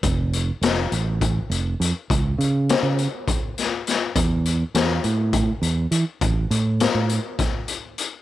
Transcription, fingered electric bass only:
\new Staff \with { instrumentName = "Fingered electric bass" } { \clef bass \time 7/8 \key e \dorian \tempo 4 = 102 f,,4 f,,8 a,,4 f,,8 f,16 r16 | cis,8 cis8. cis8 r4. r16 | e,4 e,8 a,4 e,8 e16 r16 | a,,8 a,8. a,8 r4. r16 | }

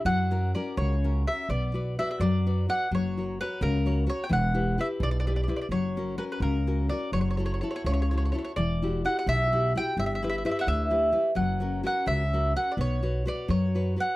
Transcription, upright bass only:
\new Staff \with { instrumentName = "Upright bass" } { \clef bass \time 6/8 \key fis \phrygian \tempo 4. = 85 fis,4. cis,4. | b,,4. fis,4. | fis,,4. cis,4. | e,,4. b,,4. |
fis,,4. cis,4. | fis,,4. cis,4. | e,,4. b,,4. | g,,4. d,4. |
fis,,4. cis,4. | b,,4. fis,4. | }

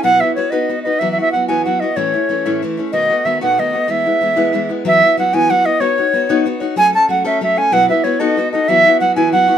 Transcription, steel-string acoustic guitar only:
\new Staff \with { instrumentName = "Steel-string acoustic guitar" } { \time 6/8 \key e \major \tempo 4. = 125 <b, fis b e' fis' b'>8 <b e' fis' b'>8 <b e' fis' b'>8 <b dis' fis' b'>8 <b dis' fis' b'>8 <dis' fis' b'>8 | <e fis b e' fis'>8 <b e' fis'>8 <fis b e' fis'>8 <e fis b e' fis'>8 <fis b e' fis'>8 <b e' fis'>8 | <a, e a cis' e'>8 <a cis' e'>8 <e a cis' e'>8 <a, e a cis' e'>8 <e a cis' e'>8 <a cis' e'>8 | <b, dis a b fis'>8 <a b fis'>8 <dis a b fis'>8 <b, dis a b fis'>8 <dis a b fis'>8 <a b fis'>8 |
<e gis b e'>8 <gis b e'>8 <e gis b e'>8 <e gis b e'>8 <e gis b e'>8 <gis b e'>8 | <e fis b e' fis'>8 <b e' fis'>8 <fis b e' fis'>8 <e fis b e' fis'>8 <fis b e' fis'>8 <b e' fis'>8 | <b dis' fis' cis''>8 <dis' fis' cis''>8 <b dis' fis' cis''>8 <b dis' fis' cis''>8 <b dis' fis' cis''>8 <dis' fis' cis''>8 | <fis a cis' a'>8 <a cis' a'>8 <fis a cis' a'>8 <fis a cis' a'>8 <fis a cis' a'>8 <a cis' a'>8 |
<b, fis b e' fis' b'>8 <b e' fis' b'>8 <b e' fis' b'>8 <b dis' fis' a'>8 <b dis' fis' a'>8 <dis' fis' a'>8 | <e fis b e' fis'>8 <b e' fis'>8 <fis b e' fis'>8 <e fis b e' fis'>8 <fis b e' fis'>8 <b e' fis'>8 | }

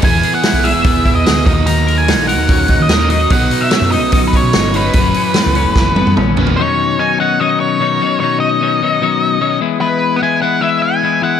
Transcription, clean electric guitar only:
\new Staff \with { instrumentName = "Clean electric guitar" } { \time 4/4 \key b \major \tempo 4 = 147 e8 gis'8 e'8 gis'8 b8 e'8 gis'8 dis8 | dis8 ais'8 dis'8 ais'8 cis'8 dis'8 ais'8 dis'8 | b,8 dis'8 cis'8 dis'8 fis8 cis'8 dis'8 cis'8 | fis,8 cis'8 b8 cis'8 e8 b8 cis'8 b8 |
<b, dis fis cis' dis'>4 <b, dis fis cis' dis'>8 <b, dis fis cis' dis'>8 <b, dis fis cis' dis'>4 <b, dis fis cis' dis'>8 <b, dis fis cis' dis'>8 | <b, dis fis cis' dis'>4 <b, dis fis cis' dis'>8 <b, dis fis cis' dis'>8 <b, dis fis cis' dis'>4 <b, dis fis cis' dis'>8 <e gis b e'>8 | <e gis b e'>4 <e gis b e'>8 <e gis b e'>8 <e gis b e'>4 <e gis b e'>8 <e gis b e'>8 | }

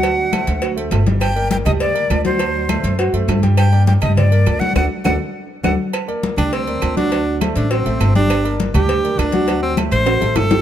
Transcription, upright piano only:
\new Staff \with { instrumentName = "Upright piano" } { \time 4/4 \key g \minor \tempo 4 = 203 <fis fis' fis''>4 <a a' c''>4 <fis fis' fis''>8 <a a' c''>4 <g g' g''>8~ | <g g' g''>8 <bes bes' d''>4 <g g' g''>4 <bes bes' d''>4 <fis fis' fis''>8 | <fis fis' fis''>4 <a a' c''>4 <fis fis' fis''>8 <a a' c''>4 <g g' g''>8~ | <g g' g''>8 <bes bes' d''>4 <g g' g''>4 <bes bes' d''>4 <fis fis' fis''>8 |
<d' fis' a'>8 r8 <d' fis' a'>8 r4. <d' fis' a'>8 r8 | r8 <bes bes' d''>4 <g g' g''>4 <bes bes' d''>4 <fis fis' fis''>8 | <fis fis' fis''>4 <a a' c''>4 <fis fis' fis''>8 <a a' c''>4 <g g' g''>8~ | <g g' g''>8 <bes bes' d''>4 <g g' g''>4 <bes bes' d''>4 <fis fis' fis''>8 |
<fis fis' fis''>4 <a a' c''>4 <fis fis' fis''>8 <a a' c''>4 <g g' g''>8 | }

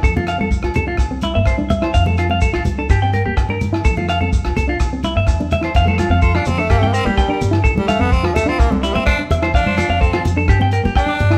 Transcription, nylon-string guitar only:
\new Staff \with { instrumentName = "Nylon-string guitar" } { \time 4/4 \key f \major \tempo 4 = 126 r16 a8 c'8 f'8 r8 c'8 bes8 d'8 e'16 | r16 a8 c'8 f'8 d'8 c'8 bes8 d'8 e'16 | r16 a8 c'8 f'8 d'8 c'8 bes8 d'8 e'16 | r16 a8 c'8 f'8 d'8 c'8 bes8 d'8 e'16 |
r16 a8 c'8 f'8 d'8 c'8 bes8 d'8 e'16 | r8. c'8 f'8 d'8 c'8 bes8 d'8 e'16 | }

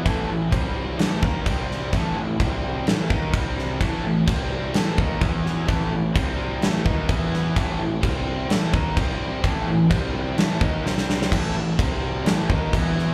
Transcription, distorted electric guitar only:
\new Staff \with { instrumentName = "Distorted electric guitar" } { \clef bass \time 4/4 \key a \minor \tempo 4 = 128 <a, e a>8 <a, e>8 <c g c'>4 <a, e a>8 <dis bes dis'>8 <c g c'>4 | <a, e a>8 <a, e>8 <c g c'>4 <a, e a>8 <dis bes dis'>8 <c g c'>4 | <a, e a>8 <a, e>8 <c g c'>4 <a, e a>8 <dis bes dis'>8 <e b e'>4 | <a, e a>8 <a, e>8 <c g c'>4 <a, e a>8 <dis bes dis'>8 <e b e'>4 |
<a, e a>8 <a, e>8 <c g c'>4 <a, e a>8 <dis bes dis'>8 <c g c'>4 | <a, e a>8 <a, e>8 <c g c'>4 <a, e a>8 <dis bes dis'>8 <c g c'>4 | <a, e a>8 <a, e>8 <c g c'>4 <a, e a>8 <dis bes dis'>8 <e b e'>4 | }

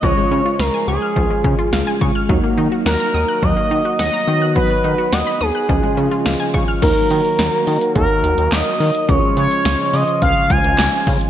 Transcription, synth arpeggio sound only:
\new Staff \with { instrumentName = "Synth arpeggio sound" } { \time 4/4 \key ees \minor \tempo 4 = 106 f16 aes16 des'16 f'16 f''16 aes''16 des'''16 f'''16 f16 aes16 des'16 f'16 f''16 aes''16 des'''16 f'''16 | ges16 bes16 ees'16 ges'16 ges''16 bes''16 ees'''16 ges'''16 ges16 bes16 ees'16 ges'16 ges''16 bes''16 dis'''16 fis'''16 | fis16 b16 dis'16 fis'16 fis''16 b''16 dis'''16 fis'''16 f16 aes16 des'16 f'16 f''16 aes''16 des'''16 f'''16 | r1 |
r1 | }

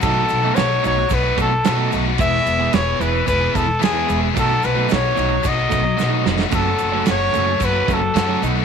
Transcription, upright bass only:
\new Staff \with { instrumentName = "Upright bass" } { \clef bass \time 4/4 \key fis \dorian \tempo 4 = 111 b,,8 b,,8 b,,8 b,,8 b,,8 b,,8 b,8 b,,8 | e,,8 e,,8 e,,8 e,,8 e,,8 e,,8 e,8 e,,8 | b,,8 b,,8 b,,8 b,,8 b,,8 b,,8 b,8 eis,,8 | fis,,8 fis,,8 fis,,8 fis,,8 fis,,8 fis,,8 fis,8 b,,8 | }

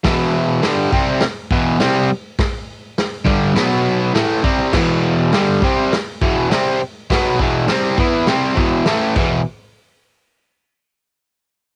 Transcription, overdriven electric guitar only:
\new Staff \with { instrumentName = "Overdriven electric guitar" } { \clef bass \time 4/4 \key e \minor \tempo 4 = 102 <e, b, e>4 <g, d g>8 <c g c'>8 r8 <e, b, e>8 <c g c'>8 r8 | r4. <g, d g>8 <b, fis b>4 <a, e a>8 <c g c'>8 | <e, b, e>4 <g, d g>8 <c g c'>8 r8 <e, b, e>8 <c g c'>8 r8 | <b, fis b>8 <e, b, e>8 <c g c'>8 <e b e'>8 <c g c'>8 <e, b, e>8 <a, e a>8 <e, b, e>8 |
r1 | }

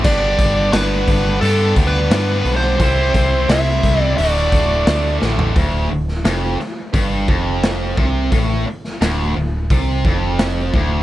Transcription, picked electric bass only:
\new Staff \with { instrumentName = "Picked electric bass" } { \clef bass \time 4/4 \key g \lydian \tempo 4 = 87 g,,8 g,,8 g,,8 g,,8 g,8 d,8 g,8 b,,8 | c,8 c,8 c,8 c,8 d,,8 d,,8 d,8 a,,8 | d,,8 d,,8 f,,8 r8 g,,8 f,,4 c,8 | a,,8 r8 d,,8 d,,8 c,8 f,,4 d,,8 | }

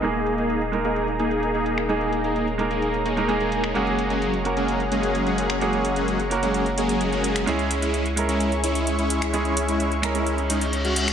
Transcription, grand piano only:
\new Staff \with { instrumentName = "Grand piano" } { \time 4/4 \key dis \phrygian \tempo 4 = 129 <gis ais dis' gis'>4. <gis ais dis' ais'>2~ <gis ais dis' ais'>8 | <gis ais dis' gis'>16 r4 r16 <gis ais dis' ais'>4~ <gis ais dis' ais'>16 <gis ais dis' ais'>16 <gis ais dis' gis'>4 | <ais cis' fis' gis'>4. <ais cis' fis' ais'>2~ <ais cis' fis' ais'>8 | <ais cis' fis' gis'>16 r4 r16 <ais cis' fis' ais'>2~ <ais cis' fis' ais'>8 |
<gis cis' e' gis'>4. <gis cis' e' ais'>2~ <gis cis' e' ais'>8 | <gis cis' e' gis'>16 r4 r16 <gis cis' e' ais'>2~ <gis cis' e' ais'>8 | }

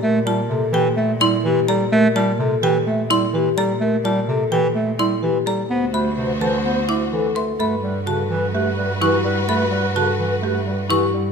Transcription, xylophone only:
\new Staff \with { instrumentName = "Xylophone" } { \time 4/4 \key bes \lydian \tempo 4 = 127 r8 a''8 r8 g''8 r8 c'''8 r8 bes''8 | r8 a''8 r8 g''8 r8 c'''8 r8 bes''8 | r8 a''8 r8 g''8 r8 c'''8 r8 bes''8 | r8 ces'''8 r8 a''8 r8 d'''8 r8 c'''8 |
\key g \lydian b''8 r8 a''8 r4. cis'''8 r8 | b''8 r8 a''8 r4. cis'''8 r8 | }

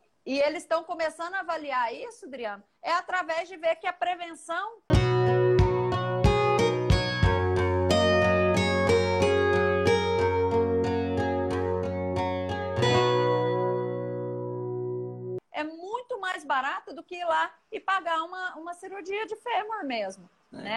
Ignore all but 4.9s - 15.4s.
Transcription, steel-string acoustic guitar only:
\new Staff \with { instrumentName = "Steel-string acoustic guitar" } { \time 4/4 \key b \major \tempo 4 = 91 fis'2 gis'8 ais'8 cis''8. r16 | r8 dis''4 cis''8 ais'8 gis'4 ais'8~ | ais'2. r4 | b'1 | }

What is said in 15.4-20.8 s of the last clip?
é muito mais barata do que ir lá e pagar uma, uma cirurgia de fêmur mesmo. É. Né?